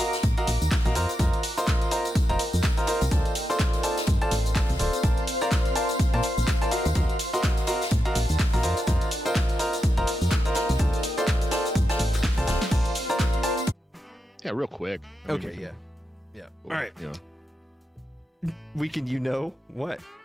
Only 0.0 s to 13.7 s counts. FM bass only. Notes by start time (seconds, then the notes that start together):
0.23 A2
0.47 A#1
0.61 D#2
0.85 A#1
0.95 F2
1.19 F2
2.29 F1
2.53 F2
3.02 C2
3.11 D2
4.07 G2
4.31 A1
4.70 C2
4.79 D1
5.03 A#1
6.14 A#2
6.38 A#1
6.86 D#2
6.95 D#2
7.91 A2
8.15 A#1
8.29 D#2
8.54 A#1
8.63 F2
8.87 F2
9.97 F1
10.21 F2
10.69 C2
10.79 D2
11.75 G2
11.99 A1
12.37 C2
12.47 D1
12.71 A#1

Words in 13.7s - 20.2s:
Yeah, real quick. I mean, we Okay, can- yeah. Yeah. All All right. You know, We can, you know, what?